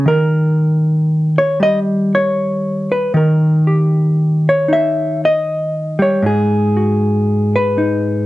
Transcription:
Already playing: F#4
0.06 D#3 A#4
1.38 C#5
1.60 G3 D#5
2.15 C#5
2.92 B4
3.14 D#3 A#4
3.67 G4
4.49 C#5
4.68 D#4
4.73 E5
5.25 D#5
5.99 G3 C#5
6.22 G#2 G#4
6.77 F#4
7.56 B4
7.78 D#4

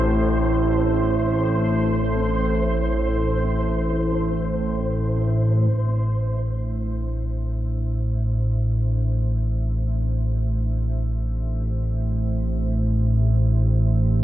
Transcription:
Already playing: A1 A2 A3 D4 A4 C5 E5
5.74 A1 A2
7.41 G4

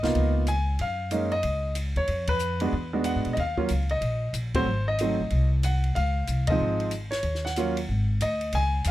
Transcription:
Already playing: D#5
0.03 C2 A#3 B3 D#4 F4, snare, ride
0.15 C#2, ride
0.47 G#5, hi-hat pedal, ride
0.79 F#2 F5, ride
1.11 G#3 A#3 C#4 D#4, hi-hat pedal, ride
1.32 D#5, ride
1.43 C#2, ride
1.75 hi-hat pedal, ride
1.96 D#2 C#5, ride
2.07 F2, ride
2.27 B4, kick, ride
2.39 hi-hat pedal
2.60 G#3 B3 D4 F#4, ride
2.72 E2
2.93 G#3 B3 D4 F#4
3.04 F#5, hi-hat pedal, ride
3.16 G#2
3.25 A#2, ride
3.33 D#2 D#5, ride
3.40 F5
3.57 F#3 A#3 C#4 F4, kick
3.68 C#2, hi-hat pedal, ride
3.89 D#5, ride
4.01 A#1, ride
4.33 A#1, hi-hat pedal, ride
4.54 F#3 A3 C4 F#4 C5, kick, ride
4.65 G#1
4.88 D#5
4.99 F#3 A3 C4 D#4, hi-hat pedal, ride
5.20 A1
5.30 C2, ride
5.63 F#5, hi-hat pedal, ride
5.84 ride
5.95 C#2 F5, ride
6.27 C2, hi-hat pedal, ride
6.47 F3 G#3 C4 D#4 D#5, kick, ride
6.60 G#1
6.80 ride
6.91 hi-hat pedal, ride
7.11 C#5, snare, ride
7.23 D#2, ride
7.35 snare
7.45 F#5, snare
7.56 F#3 A#3 C#4 F4, hi-hat pedal, ride
7.77 ride
7.89 G#1
8.21 D2 D#5, hi-hat pedal, ride
8.41 ride
8.52 C#2 G#5, ride
8.84 D#2, hi-hat pedal, ride

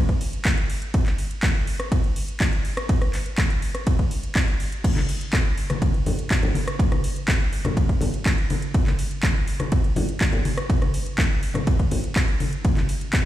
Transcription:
0.09 kick, closed hi-hat
0.21 open hi-hat
0.33 closed hi-hat
0.45 kick, clap, closed hi-hat, ride
0.58 closed hi-hat
0.70 open hi-hat
0.82 closed hi-hat
0.94 kick, closed hi-hat, ride
1.06 clap, closed hi-hat
1.18 open hi-hat
1.31 closed hi-hat
1.43 kick, clap, closed hi-hat, ride
1.67 open hi-hat
1.80 cross-stick, closed hi-hat
1.92 kick, closed hi-hat, ride
2.04 closed hi-hat
2.16 open hi-hat
2.28 closed hi-hat
2.40 kick, clap, closed hi-hat, ride
2.53 closed hi-hat
2.65 open hi-hat
2.77 cross-stick, closed hi-hat
2.89 kick, closed hi-hat, ride
3.02 cross-stick, closed hi-hat
3.14 clap, open hi-hat
3.26 closed hi-hat
3.38 kick, clap, closed hi-hat, ride
3.50 closed hi-hat
3.62 open hi-hat
3.75 cross-stick, closed hi-hat
3.87 kick, closed hi-hat, ride
3.99 kick, closed hi-hat
4.11 open hi-hat
4.23 closed hi-hat
4.35 kick, clap, closed hi-hat, ride
4.48 closed hi-hat
4.60 open hi-hat
4.72 closed hi-hat
4.84 kick, closed hi-hat, crash, ride
4.96 clap, closed hi-hat, high conga
5.09 open hi-hat
5.21 closed hi-hat
5.33 kick, clap, closed hi-hat, ride, high conga
5.58 open hi-hat
5.70 cross-stick, closed hi-hat, high conga
5.82 kick, closed hi-hat, ride
5.94 closed hi-hat
6.06 open hi-hat, high conga, low conga
6.19 closed hi-hat
6.31 kick, clap, closed hi-hat, ride
6.43 closed hi-hat, low conga
6.55 open hi-hat, high conga
6.68 cross-stick, closed hi-hat
6.79 kick, closed hi-hat, ride
6.92 cross-stick, closed hi-hat, high conga
7.04 open hi-hat
7.16 closed hi-hat
7.28 kick, clap, closed hi-hat, ride, high conga
7.53 open hi-hat
7.65 cross-stick, closed hi-hat, high conga, low conga
7.77 kick, closed hi-hat, ride
7.89 kick, closed hi-hat
8.01 open hi-hat, high conga, low conga
8.14 closed hi-hat
8.26 kick, clap, closed hi-hat, ride
8.38 closed hi-hat
8.50 open hi-hat, high conga
8.62 closed hi-hat
8.74 kick, closed hi-hat, ride
8.87 clap, closed hi-hat, high conga
8.99 open hi-hat
9.11 closed hi-hat
9.23 kick, clap, closed hi-hat, ride, high conga
9.48 open hi-hat
9.60 cross-stick, closed hi-hat, high conga
9.72 kick, closed hi-hat, ride
9.84 closed hi-hat
9.96 open hi-hat, high conga, low conga
10.09 closed hi-hat
10.21 kick, clap, closed hi-hat, ride
10.32 closed hi-hat, low conga
10.45 open hi-hat, high conga
10.58 cross-stick, closed hi-hat
10.70 kick, closed hi-hat, ride
10.82 cross-stick, closed hi-hat, high conga
10.94 open hi-hat
11.06 closed hi-hat
11.18 kick, clap, closed hi-hat, ride, high conga
11.43 open hi-hat
11.54 cross-stick, closed hi-hat, high conga, low conga
11.67 kick, closed hi-hat, ride
11.79 kick, closed hi-hat
11.91 open hi-hat, high conga, low conga
12.04 closed hi-hat
12.16 kick, clap, closed hi-hat, ride
12.28 closed hi-hat
12.40 open hi-hat, high conga
12.53 closed hi-hat
12.65 kick, closed hi-hat, ride
12.77 clap, closed hi-hat, high conga
12.89 open hi-hat
13.01 closed hi-hat
13.13 kick, clap, closed hi-hat, ride, high conga

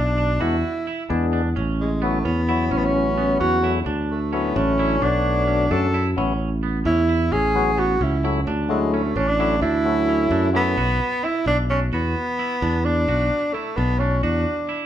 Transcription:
Already playing: B1 D4
0.18 D4
0.40 E2 G#3 B3 D4 E4 F#4
0.87 E4
1.09 E2 G#3 B3 D4 G#4
1.33 D4
1.56 A1 C#4
1.80 G#3
2.02 F#3 A3 B3 C#4 E4
2.25 E2 B3 C#4
2.49 F#3 B3 C#4 E4
2.71 A1 C#4
2.77 B3
2.85 C#4
2.94 F#3 B3 C#4 E4
3.18 B3
3.40 E2 C#4 F#4
3.62 F#3 A3 C#4 E4
3.86 D2 D4
4.11 A3
4.33 F#3 A3 B3 C#4 E4
4.56 A1 C#4 D4
4.79 F#3 A3 D4 E4 C#5
5.02 B1 F#3 A3 B3 D4
5.47 C#4
5.71 F#2 F#3 A3 C#4 D4 A4
5.94 E4
6.17 A1 F#3 B3 C#4 E4
6.63 B3
6.85 E2 C#4 E4
7.09 E4
7.32 A1 C#4 G#4
7.55 F#3 B3 C#4 F#4
7.78 B3 F#4
8.01 C#2 C#4 E4
8.24 F#3 A3 C#4 E4
8.47 D2 D4
8.69 F#3 G#3 A3 C#4 E4
8.93 A3 C#4
9.16 A1 C#4 D4
9.28 D4
9.39 F#3 A3 C#4 E4
9.61 D2 D4 E4
9.85 F#3 A3 C#4 E4
10.09 C#4
10.31 F#2 D4
10.53 F#3 A3 B3 C#4 E4
10.77 B1 F#4
11.24 E4
11.46 B1 D4
11.70 C#4 D4
11.93 E2 B3 F#4
12.39 E4
12.62 E2 D4
12.85 D4
13.08 B1 F#4
13.53 A3 E4
13.77 B1 B3 D4
13.99 C#4 D4
14.23 E2 D4 F#4
14.69 E4

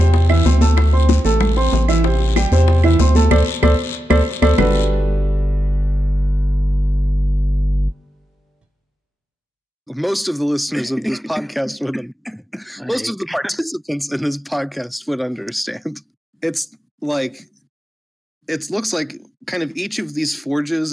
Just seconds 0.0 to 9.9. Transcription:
Already playing: E2 C3 C4 C5
0.14 high bongo, high conga, long guiro
0.29 E3 E4 E5, high bongo, high conga, claves
0.45 D2 C4 C5 C6, high bongo, low bongo, high conga, short guiro
0.61 A3 A4 A5, high bongo, high conga, short guiro
0.77 high bongo, high conga, long guiro, claves
0.93 C4 C5 C6, high bongo, high conga
1.09 high bongo, high conga, short guiro
1.24 A1 A3 A4 A5, short guiro
1.40 high bongo, high conga, low conga, long guiro, claves
1.56 C4 C5 C6, high bongo, high conga
1.72 A1, high bongo, low bongo, high conga, short guiro
1.88 E3 E4 E5, high bongo, high conga, short guiro, claves
2.04 C3 C4 C5, high bongo, high conga, long guiro
2.20 high bongo, high conga
2.36 G3 G4 G5, high bongo, high conga, short guiro, claves
2.52 E2 C3 C4 C5, high conga, short guiro
2.67 high bongo, high conga, long guiro
2.83 E3 E4 E5, high bongo, high conga, claves
2.99 D2 C4 C5 C6, high bongo, low bongo, high conga, short guiro
3.15 A3 A4 A5, high bongo, high conga, short guiro
3.31 D2 A4 C5 D5, low bongo, high conga, long guiro, claves
3.62 D2 A4 C5 D5, low bongo, high conga, long guiro, claves
4.10 D2 A4 C5 D5, low bongo, high conga, long guiro, claves
4.42 D2 A4 C5 D5, low bongo, high conga, long guiro, claves
4.58 G1 G3 D4 F#4 G4 A4 B4, low bongo, low conga, long guiro, claves

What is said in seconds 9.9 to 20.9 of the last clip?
most of the listeners of this podcast would, most of the participants in this podcast would understand. It's like it looks like kind of each of these forges